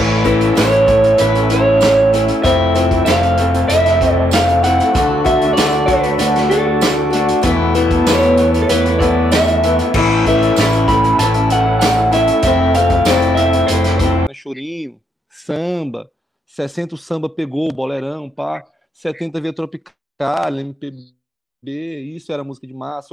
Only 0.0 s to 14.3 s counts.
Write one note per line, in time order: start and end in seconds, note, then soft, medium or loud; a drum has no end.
0.00 0.49 A1 medium
0.00 0.55 A2 medium
0.00 0.57 E3 medium
0.00 0.44 A3 medium
0.00 0.42 C#4 medium
0.00 2.42 C#4 medium
0.00 0.40 E4 medium
0.00 2.42 E4 medium
0.00 2.42 A4 medium
0.24 0.54 A2 medium
0.24 0.54 E3 medium
0.24 0.55 A3 medium
0.24 0.56 C#4 medium
0.24 0.56 E4 medium
0.24 kick medium
0.24 closed hi-hat medium
0.40 0.58 C#4 medium
0.40 0.59 E4 medium
0.40 closed hi-hat soft
0.44 0.57 A3 medium
0.56 1.12 A1 medium
0.56 1.19 A2 medium
0.56 0.86 E3 medium
0.56 0.88 A3 loud
0.56 0.88 C#4 medium
0.56 0.90 E4 loud
0.56 1.22 C#5 loud
0.56 snare loud
0.56 closed hi-hat medium
0.56 tambourine loud
0.72 closed hi-hat soft
0.86 1.16 E3 medium
0.86 1.06 A3 medium
0.86 1.03 C#4 medium
0.86 1.18 E4 soft
0.86 kick medium
0.86 closed hi-hat medium
0.91 1.02 E4 medium
1.03 1.19 A3 medium
1.03 1.19 C#4 medium
1.03 1.20 E4 medium
1.03 closed hi-hat soft
1.18 2.29 A1 medium
1.18 1.47 E3 medium
1.18 1.34 A3 medium
1.18 1.33 C#4 medium
1.18 1.31 E4 medium
1.18 1.52 B4 medium
1.18 closed hi-hat loud
1.32 1.50 A3 medium
1.32 1.50 C#4 medium
1.32 1.51 E4 medium
1.32 closed hi-hat soft
1.49 1.79 E3 medium
1.49 1.67 A3 medium
1.49 1.65 C#4 medium
1.49 1.63 E4 medium
1.49 closed hi-hat medium
1.53 2.10 C#5 medium
1.65 1.82 A3 medium
1.65 1.81 C#4 medium
1.65 1.81 E4 medium
1.80 2.41 A2 loud
1.80 2.10 E3 medium
1.80 2.12 A3 medium
1.80 2.12 C#4 loud
1.80 2.13 E4 loud
1.80 snare loud
1.80 closed hi-hat loud
1.80 tambourine medium
2.11 2.41 E3 medium
2.11 2.29 A3 medium
2.11 2.27 C#4 medium
2.11 2.25 E4 medium
2.11 closed hi-hat medium
2.26 2.44 A3 medium
2.26 2.42 C#4 medium
2.26 2.41 E4 medium
2.26 closed hi-hat soft
2.43 2.99 F1 medium
2.43 3.06 F3 medium
2.43 2.95 A3 medium
2.43 4.91 C4 medium
2.43 2.92 C4 medium
2.43 2.91 E4 medium
2.43 4.91 A4 medium
2.43 3.05 E5 medium
2.43 kick loud
2.43 closed hi-hat loud
2.75 3.05 F3 medium
2.75 3.06 A3 medium
2.75 3.06 C4 medium
2.75 3.06 E4 medium
2.75 closed hi-hat medium
2.91 3.08 A3 medium
2.91 3.08 C4 medium
2.91 3.08 E4 medium
2.91 kick medium
2.91 closed hi-hat soft
3.05 3.61 F1 medium
3.05 3.36 F3 loud
3.05 3.38 A3 loud
3.05 3.40 E4 loud
3.05 3.64 F5 medium
3.05 snare loud
3.05 closed hi-hat loud
3.05 tambourine medium
3.10 3.38 C4 loud
3.23 closed hi-hat soft
3.37 3.68 F3 medium
3.37 3.56 A3 medium
3.37 3.54 C4 medium
3.37 3.52 E4 medium
3.37 closed hi-hat medium
3.53 3.70 A3 medium
3.53 3.70 C4 medium
3.53 3.71 E4 medium
3.53 closed hi-hat soft
3.68 4.79 F1 medium
3.68 3.99 F3 medium
3.68 3.87 A3 medium
3.68 3.86 C4 medium
3.68 3.84 E4 medium
3.68 4.13 E5 loud
3.68 closed hi-hat loud
3.85 4.01 A3 medium
3.85 4.02 C4 medium
3.85 4.02 E4 medium
3.85 snare soft
3.85 closed hi-hat soft
4.00 4.31 F3 medium
4.00 4.20 A3 medium
4.00 4.17 C4 medium
4.00 4.16 E4 medium
4.00 kick medium
4.00 closed hi-hat medium
4.13 4.27 D5 loud
4.17 4.33 A3 medium
4.17 4.33 C4 medium
4.17 4.34 E4 medium
4.31 4.62 F3 medium
4.31 4.64 A3 loud
4.31 4.64 C4 loud
4.31 4.65 E4 loud
4.31 4.63 F5 loud
4.31 snare loud
4.31 closed hi-hat loud
4.31 tambourine loud
4.48 closed hi-hat soft
4.63 4.92 F3 medium
4.63 4.81 A3 medium
4.63 4.79 C4 medium
4.63 4.77 E4 medium
4.63 5.25 F#5 loud
4.63 closed hi-hat medium
4.78 4.96 A3 medium
4.78 4.93 C4 medium
4.78 4.92 E4 medium
4.78 closed hi-hat soft
4.92 5.50 D2 medium
4.92 5.56 D3 medium
4.92 7.41 D4 medium
4.92 7.40 F#4 medium
4.92 7.40 A4 medium
4.92 kick loud
4.92 closed hi-hat medium
4.97 5.46 A3 medium
4.97 5.43 D4 medium
4.97 5.41 F#4 medium
5.25 5.56 D3 medium
5.25 5.56 A3 medium
5.25 5.56 D4 medium
5.25 5.56 F#4 medium
5.25 5.53 E5 medium
5.25 kick medium
5.25 closed hi-hat medium
5.41 5.59 D4 medium
5.41 5.59 F#4 medium
5.41 closed hi-hat soft
5.46 5.58 A3 medium
5.53 5.84 D5 medium
5.53 closed hi-hat medium
5.58 6.12 D2 loud
5.58 5.88 D3 loud
5.58 5.91 A3 loud
5.58 5.91 D4 loud
5.58 5.91 F#4 medium
5.58 snare loud
5.58 tambourine loud
5.72 closed hi-hat soft
5.86 6.18 D3 medium
5.86 6.18 F#4 medium
5.86 6.49 B4 medium
5.86 kick medium
5.86 closed hi-hat medium
5.91 6.08 A3 medium
5.91 6.06 D4 medium
5.91 6.05 F#4 medium
6.03 6.20 F#4 medium
6.03 closed hi-hat soft
6.07 6.19 A3 medium
6.07 6.20 D4 medium
6.19 7.29 D2 medium
6.19 6.49 D3 medium
6.19 6.38 A3 medium
6.19 6.36 D4 medium
6.19 6.35 F#4 medium
6.19 closed hi-hat loud
6.36 6.51 A3 medium
6.36 6.51 D4 medium
6.36 6.52 F#4 medium
6.36 snare soft
6.36 closed hi-hat soft
6.49 6.80 D3 medium
6.49 6.68 A3 medium
6.49 6.66 D4 medium
6.49 7.09 F#4 medium
6.49 7.08 A4 medium
6.49 closed hi-hat medium
6.53 6.64 F#4 medium
6.65 6.83 A3 medium
6.65 6.82 D4 medium
6.65 6.83 F#4 medium
6.81 7.12 D3 medium
6.81 7.13 A3 loud
6.81 7.14 D4 medium
6.81 7.15 F#4 medium
6.81 snare loud
6.81 closed hi-hat loud
6.81 tambourine loud
7.10 7.42 D3 medium
7.10 7.30 A3 medium
7.10 7.43 F#4 medium
7.10 closed hi-hat medium
7.15 7.28 D4 medium
7.15 7.26 F#4 medium
7.27 7.45 A3 medium
7.27 7.42 D4 medium
7.27 7.41 F#4 medium
7.27 closed hi-hat soft
7.43 7.99 E2 medium
7.43 8.05 E2 medium
7.43 8.06 B2 medium
7.43 7.93 E3 medium
7.43 7.92 A3 medium
7.43 9.92 B3 medium
7.43 7.91 B3 medium
7.43 9.91 E4 medium
7.43 7.90 E4 medium
7.43 9.91 A4 medium
7.43 kick loud
7.43 closed hi-hat loud
7.75 8.05 E2 medium
7.75 8.06 B2 medium
7.75 8.06 E3 medium
7.75 8.07 A3 medium
7.75 8.06 B3 medium
7.75 8.06 E4 medium
7.75 closed hi-hat medium
7.91 8.07 E3 medium
7.91 8.08 A3 medium
7.91 8.08 B3 medium
7.91 8.08 E4 medium
7.91 kick medium
7.91 closed hi-hat soft
8.06 8.69 E2 medium
8.06 8.62 E2 medium
8.06 8.69 B2 medium
8.06 8.35 E3 loud
8.06 8.37 A3 loud
8.06 8.37 B3 loud
8.06 8.38 E4 loud
8.06 8.64 C#5 medium
8.06 snare loud
8.06 closed hi-hat medium
8.06 tambourine loud
8.22 closed hi-hat soft
8.35 8.55 E3 medium
8.35 8.54 A3 medium
8.35 8.52 B3 medium
8.35 8.52 E4 medium
8.35 closed hi-hat medium
8.40 8.67 E3 soft
8.53 8.67 E3 medium
8.53 8.68 A3 medium
8.53 8.68 B3 medium
8.53 8.70 E4 medium
8.53 closed hi-hat soft
8.62 8.69 A4 medium
8.67 9.79 E2 medium
8.67 8.86 E3 medium
8.67 8.86 A3 medium
8.67 8.84 B3 medium
8.67 8.83 E4 medium
8.67 9.01 B4 medium
8.67 closed hi-hat loud
8.84 8.98 E3 medium
8.84 9.00 A3 medium
8.84 9.00 B3 medium
8.84 9.02 E4 medium
8.84 closed hi-hat soft
8.99 9.18 E3 medium
8.99 9.17 A3 medium
8.99 9.15 B3 medium
8.99 9.14 E4 medium
8.99 9.31 D5 medium
8.99 kick medium
8.99 closed hi-hat medium
9.03 9.67 E3 soft
9.15 9.32 E3 medium
9.15 9.32 A3 medium
9.15 9.32 B3 medium
9.15 9.34 E4 medium
9.31 9.92 E2 medium
9.31 9.92 B2 medium
9.31 9.61 E3 medium
9.31 9.63 A3 loud
9.31 9.63 B3 medium
9.31 9.64 E4 loud
9.31 9.75 E5 medium
9.31 snare loud
9.31 closed hi-hat loud
9.31 tambourine medium
9.48 closed hi-hat soft
9.62 9.83 E3 medium
9.62 9.81 A3 medium
9.62 9.80 B3 medium
9.62 9.80 E4 medium
9.62 closed hi-hat medium
9.67 9.94 E3 soft
9.79 9.96 A3 medium
9.79 9.93 B3 medium
9.79 9.98 E4 medium
9.79 closed hi-hat soft
9.83 9.95 E3 medium
9.94 10.49 A1 medium
9.94 10.57 A2 medium
9.94 10.58 E3 medium
9.94 10.44 A3 medium
9.94 12.42 C#4 medium
9.94 10.42 C#4 medium
9.94 12.42 E4 medium
9.94 12.42 A4 medium
9.94 kick loud
9.94 crash loud
9.98 10.41 E4 medium
10.26 10.56 A2 medium
10.26 10.57 E3 medium
10.26 10.57 A3 medium
10.26 10.57 C#4 medium
10.26 10.57 E4 medium
10.26 10.88 E5 medium
10.26 kick medium
10.26 closed hi-hat medium
10.42 10.60 A3 medium
10.42 10.59 C#4 medium
10.42 10.60 E4 medium
10.42 closed hi-hat soft
10.56 11.12 A1 medium
10.56 11.20 A2 medium
10.56 10.87 E3 medium
10.56 10.88 A3 loud
10.56 10.88 C#4 loud
10.56 snare loud
10.56 closed hi-hat medium
10.56 tambourine medium
10.61 10.91 E4 loud
10.73 closed hi-hat soft
10.87 11.18 E3 medium
10.87 11.07 A3 medium
10.87 11.05 C#4 medium
10.87 11.04 E4 medium
10.87 11.19 B5 loud
10.87 kick medium
10.87 closed hi-hat medium
11.04 11.20 A3 medium
11.04 11.21 C#4 medium
11.04 11.21 E4 medium
11.04 closed hi-hat soft
11.19 12.29 A1 medium
11.19 11.48 E3 medium
11.19 11.38 A3 medium
11.19 11.36 C#4 medium
11.19 11.34 E4 medium
11.19 11.48 A5 loud
11.19 closed hi-hat loud
11.34 11.51 C#4 medium
11.34 11.52 E4 medium
11.34 closed hi-hat soft
11.38 11.50 A3 medium
11.49 11.80 E3 medium
11.49 11.67 A3 medium
11.49 11.66 C#4 medium
11.49 11.64 E4 medium
11.49 11.78 F#5 medium
11.49 closed hi-hat medium
11.65 11.81 A3 medium
11.65 11.81 C#4 medium
11.65 11.82 E4 medium
11.79 12.42 A2 medium
11.79 12.10 E3 loud
11.79 12.11 A3 loud
11.79 12.12 C#4 loud
11.79 12.13 E4 medium
11.79 12.13 F#5 loud
11.79 snare loud
11.79 closed hi-hat loud
11.79 tambourine loud
12.11 12.41 E3 medium
12.11 12.30 A3 medium
12.11 12.28 C#4 medium
12.11 12.27 E4 medium
12.11 12.42 E5 medium
12.11 closed hi-hat medium
12.27 12.44 A3 medium
12.27 12.43 C#4 medium
12.27 12.42 E4 medium
12.27 closed hi-hat soft
12.42 12.99 F1 loud
12.42 13.06 F3 medium
12.42 12.94 A3 loud
12.42 14.27 C4 medium
12.42 12.92 C4 loud
12.42 14.27 A4 medium
12.42 12.75 E5 medium
12.42 kick loud
12.42 closed hi-hat medium
12.47 12.91 E4 medium
12.74 13.06 A3 medium
12.74 13.07 C4 medium
12.74 13.07 F5 medium
12.74 closed hi-hat medium
12.79 13.05 F3 medium
12.90 13.08 C4 medium
12.90 13.09 E4 medium
12.90 kick medium
12.90 closed hi-hat soft
12.95 13.09 A3 medium
13.05 13.61 F1 medium
13.05 13.36 F3 medium
13.05 13.38 A3 loud
13.05 13.39 D5 medium
13.05 snare loud
13.05 closed hi-hat loud
13.05 tambourine loud
13.10 13.38 C4 medium
13.10 13.39 E4 loud
13.22 closed hi-hat soft
13.35 13.67 F3 medium
13.35 13.55 A3 medium
13.35 13.69 E5 medium
13.35 closed hi-hat medium
13.39 13.53 C4 medium
13.39 13.52 E4 medium
13.53 13.69 A3 medium
13.53 13.70 C4 medium
13.53 13.71 E4 medium
13.53 closed hi-hat soft
13.67 14.27 F1 medium
13.67 13.99 F3 medium
13.67 13.87 A3 medium
13.67 13.98 C5 medium
13.67 closed hi-hat loud
13.71 13.85 C4 medium
13.71 13.83 E4 medium
13.84 14.02 A3 medium
13.84 14.02 C4 medium
13.84 14.02 E4 medium
13.84 snare soft
13.84 closed hi-hat soft
13.99 14.27 F3 medium
13.99 14.19 A3 medium
13.99 14.16 C4 medium
13.99 14.27 C5 medium
13.99 kick medium
13.99 closed hi-hat medium
14.04 14.14 E4 medium
14.16 14.27 A3 medium
14.16 14.27 C4 medium
14.16 14.27 E4 medium